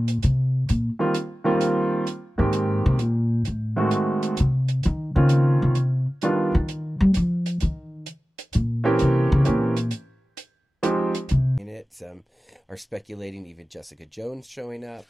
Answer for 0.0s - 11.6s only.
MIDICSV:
0, 0, Header, 1, 4, 480
1, 0, Start_track
1, 0, Key_signature, -4, "major"
1, 0, Tempo, 461538
1, 713, Time_signature, 3, 2, 24, 8
1, 12042, End_track
2, 0, Start_track
2, 0, Title_t, "Grand piano"
2, 0, Program_c, 0, 0
2, 1032, Note_on_c, 0, 55, 53
2, 1033, Note_on_c, 0, 51, 58
2, 1037, Note_on_c, 0, 58, 53
2, 1044, Note_on_c, 0, 60, 51
2, 1048, Note_on_c, 0, 65, 65
2, 1173, Note_off_c, 0, 55, 0
2, 1174, Note_off_c, 0, 51, 0
2, 1176, Note_off_c, 0, 58, 0
2, 1179, Note_off_c, 0, 60, 0
2, 1181, Note_off_c, 0, 65, 0
2, 1501, Note_on_c, 0, 51, 69
2, 1510, Note_on_c, 0, 55, 65
2, 1511, Note_on_c, 0, 58, 63
2, 1515, Note_on_c, 0, 60, 67
2, 1520, Note_on_c, 0, 65, 79
2, 2112, Note_off_c, 0, 51, 0
2, 2116, Note_off_c, 0, 55, 0
2, 2117, Note_off_c, 0, 58, 0
2, 2119, Note_off_c, 0, 60, 0
2, 2121, Note_off_c, 0, 65, 0
2, 2474, Note_on_c, 0, 51, 59
2, 2476, Note_on_c, 0, 56, 51
2, 2485, Note_on_c, 0, 58, 50
2, 2486, Note_on_c, 0, 60, 52
2, 2492, Note_on_c, 0, 67, 66
2, 3078, Note_off_c, 0, 51, 0
2, 3079, Note_off_c, 0, 56, 0
2, 3084, Note_off_c, 0, 58, 0
2, 3085, Note_off_c, 0, 60, 0
2, 3088, Note_off_c, 0, 67, 0
2, 3913, Note_on_c, 0, 51, 57
2, 3916, Note_on_c, 0, 57, 54
2, 3917, Note_on_c, 0, 56, 56
2, 3925, Note_on_c, 0, 60, 57
2, 3930, Note_on_c, 0, 66, 65
2, 4518, Note_off_c, 0, 51, 0
2, 4520, Note_off_c, 0, 56, 0
2, 4520, Note_off_c, 0, 57, 0
2, 4524, Note_off_c, 0, 60, 0
2, 4527, Note_off_c, 0, 66, 0
2, 5362, Note_on_c, 0, 51, 56
2, 5363, Note_on_c, 0, 58, 54
2, 5367, Note_on_c, 0, 60, 52
2, 5374, Note_on_c, 0, 61, 50
2, 5377, Note_on_c, 0, 65, 65
2, 5963, Note_off_c, 0, 51, 0
2, 5964, Note_off_c, 0, 58, 0
2, 5965, Note_off_c, 0, 60, 0
2, 5969, Note_off_c, 0, 61, 0
2, 5971, Note_off_c, 0, 65, 0
2, 6477, Note_on_c, 0, 55, 52
2, 6478, Note_on_c, 0, 51, 57
2, 6484, Note_on_c, 0, 62, 54
2, 6487, Note_on_c, 0, 59, 53
2, 6492, Note_on_c, 0, 65, 66
2, 6770, Note_off_c, 0, 55, 0
2, 6771, Note_off_c, 0, 51, 0
2, 6773, Note_off_c, 0, 62, 0
2, 6775, Note_off_c, 0, 59, 0
2, 6778, Note_off_c, 0, 65, 0
2, 9192, Note_on_c, 0, 52, 76
2, 9200, Note_on_c, 0, 58, 68
2, 9203, Note_on_c, 0, 60, 66
2, 9205, Note_on_c, 0, 61, 68
2, 9209, Note_on_c, 0, 67, 85
2, 9798, Note_off_c, 0, 52, 0
2, 9801, Note_off_c, 0, 58, 0
2, 9803, Note_off_c, 0, 60, 0
2, 9804, Note_off_c, 0, 61, 0
2, 9806, Note_off_c, 0, 67, 0
2, 9825, Note_on_c, 0, 52, 58
2, 9828, Note_on_c, 0, 58, 53
2, 9835, Note_on_c, 0, 60, 51
2, 9838, Note_on_c, 0, 61, 57
2, 9841, Note_on_c, 0, 67, 64
2, 10123, Note_off_c, 0, 52, 0
2, 10125, Note_off_c, 0, 58, 0
2, 10129, Note_off_c, 0, 60, 0
2, 10130, Note_off_c, 0, 61, 0
2, 10132, Note_off_c, 0, 67, 0
2, 11260, Note_on_c, 0, 53, 65
2, 11263, Note_on_c, 0, 56, 56
2, 11263, Note_on_c, 0, 60, 59
2, 11269, Note_on_c, 0, 63, 57
2, 11272, Note_on_c, 0, 67, 68
2, 11561, Note_off_c, 0, 53, 0
2, 11562, Note_off_c, 0, 56, 0
2, 11562, Note_off_c, 0, 60, 0
2, 11565, Note_off_c, 0, 63, 0
2, 11567, Note_off_c, 0, 67, 0
2, 12042, End_track
3, 0, Start_track
3, 0, Title_t, "Upright bass"
3, 0, Program_c, 1, 32
3, 0, Note_on_c, 1, 46, 90
3, 192, Note_off_c, 1, 46, 0
3, 248, Note_on_c, 1, 48, 91
3, 687, Note_off_c, 1, 48, 0
3, 725, Note_on_c, 1, 46, 81
3, 918, Note_off_c, 1, 46, 0
3, 2483, Note_on_c, 1, 44, 77
3, 2928, Note_off_c, 1, 44, 0
3, 2972, Note_on_c, 1, 48, 107
3, 3130, Note_off_c, 1, 48, 0
3, 3130, Note_on_c, 1, 46, 69
3, 3601, Note_off_c, 1, 46, 0
3, 3614, Note_on_c, 1, 45, 64
3, 4050, Note_off_c, 1, 45, 0
3, 4576, Note_on_c, 1, 48, 80
3, 5011, Note_off_c, 1, 48, 0
3, 5049, Note_on_c, 1, 51, 92
3, 5359, Note_off_c, 1, 51, 0
3, 5364, Note_on_c, 1, 49, 90
3, 5809, Note_off_c, 1, 49, 0
3, 5847, Note_on_c, 1, 48, 94
3, 6291, Note_off_c, 1, 48, 0
3, 6807, Note_on_c, 1, 51, 101
3, 7251, Note_off_c, 1, 51, 0
3, 7285, Note_on_c, 1, 55, 106
3, 7430, Note_off_c, 1, 55, 0
3, 7453, Note_on_c, 1, 53, 88
3, 7890, Note_off_c, 1, 53, 0
3, 7928, Note_on_c, 1, 51, 75
3, 8367, Note_off_c, 1, 51, 0
3, 8893, Note_on_c, 1, 46, 76
3, 9330, Note_off_c, 1, 46, 0
3, 9376, Note_on_c, 1, 48, 82
3, 9683, Note_off_c, 1, 48, 0
3, 9693, Note_on_c, 1, 49, 111
3, 9834, Note_off_c, 1, 49, 0
3, 9860, Note_on_c, 1, 46, 84
3, 10293, Note_off_c, 1, 46, 0
3, 11764, Note_on_c, 1, 48, 86
3, 12042, Note_off_c, 1, 48, 0
3, 12042, End_track
4, 0, Start_track
4, 0, Title_t, "Drums"
4, 80, Note_on_c, 9, 42, 46
4, 184, Note_off_c, 9, 42, 0
4, 234, Note_on_c, 9, 42, 44
4, 338, Note_off_c, 9, 42, 0
4, 714, Note_on_c, 9, 42, 43
4, 818, Note_off_c, 9, 42, 0
4, 1188, Note_on_c, 9, 42, 51
4, 1292, Note_off_c, 9, 42, 0
4, 1670, Note_on_c, 9, 42, 50
4, 1774, Note_off_c, 9, 42, 0
4, 2148, Note_on_c, 9, 42, 42
4, 2252, Note_off_c, 9, 42, 0
4, 2627, Note_on_c, 9, 42, 47
4, 2731, Note_off_c, 9, 42, 0
4, 3107, Note_on_c, 9, 42, 39
4, 3211, Note_off_c, 9, 42, 0
4, 3587, Note_on_c, 9, 42, 41
4, 3691, Note_off_c, 9, 42, 0
4, 4065, Note_on_c, 9, 42, 47
4, 4169, Note_off_c, 9, 42, 0
4, 4394, Note_on_c, 9, 42, 43
4, 4498, Note_off_c, 9, 42, 0
4, 4544, Note_on_c, 9, 42, 53
4, 4648, Note_off_c, 9, 42, 0
4, 4870, Note_on_c, 9, 42, 44
4, 4974, Note_off_c, 9, 42, 0
4, 5025, Note_on_c, 9, 42, 41
4, 5129, Note_off_c, 9, 42, 0
4, 5501, Note_on_c, 9, 42, 53
4, 5605, Note_off_c, 9, 42, 0
4, 5979, Note_on_c, 9, 42, 44
4, 6083, Note_off_c, 9, 42, 0
4, 6463, Note_on_c, 9, 42, 42
4, 6567, Note_off_c, 9, 42, 0
4, 6951, Note_on_c, 9, 42, 41
4, 7055, Note_off_c, 9, 42, 0
4, 7426, Note_on_c, 9, 42, 51
4, 7530, Note_off_c, 9, 42, 0
4, 7756, Note_on_c, 9, 42, 45
4, 7860, Note_off_c, 9, 42, 0
4, 7907, Note_on_c, 9, 42, 42
4, 8011, Note_off_c, 9, 42, 0
4, 8383, Note_on_c, 9, 42, 47
4, 8487, Note_off_c, 9, 42, 0
4, 8719, Note_on_c, 9, 42, 46
4, 8823, Note_off_c, 9, 42, 0
4, 8868, Note_on_c, 9, 42, 45
4, 8972, Note_off_c, 9, 42, 0
4, 9348, Note_on_c, 9, 42, 42
4, 9452, Note_off_c, 9, 42, 0
4, 9827, Note_on_c, 9, 42, 52
4, 9931, Note_off_c, 9, 42, 0
4, 10154, Note_on_c, 9, 42, 49
4, 10258, Note_off_c, 9, 42, 0
4, 10303, Note_on_c, 9, 42, 44
4, 10407, Note_off_c, 9, 42, 0
4, 10784, Note_on_c, 9, 42, 43
4, 10888, Note_off_c, 9, 42, 0
4, 11264, Note_on_c, 9, 42, 55
4, 11368, Note_off_c, 9, 42, 0
4, 11590, Note_on_c, 9, 42, 49
4, 11694, Note_off_c, 9, 42, 0
4, 11739, Note_on_c, 9, 42, 45
4, 11843, Note_off_c, 9, 42, 0
4, 12042, End_track
0, 0, End_of_file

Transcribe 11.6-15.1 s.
in it. Some are speculating even Jessica Jones showing up.